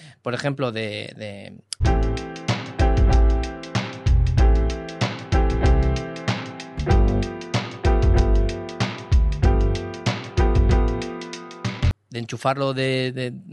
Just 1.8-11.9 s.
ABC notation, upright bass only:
X:1
M:4/4
L:1/16
Q:"Swing 16ths" 1/4=95
K:Am
V:1 name="Upright bass" clef=bass
A,,,2 z4 z G,,, A,,,2 z4 E,,,2 | A,,,2 z4 z A,,, C,,2 z4 z D,, | G,,,2 z4 z F,,, G,,,2 z4 D,,2 | G,,,2 z4 z G,,, A,,,2 z4 z E,,, |]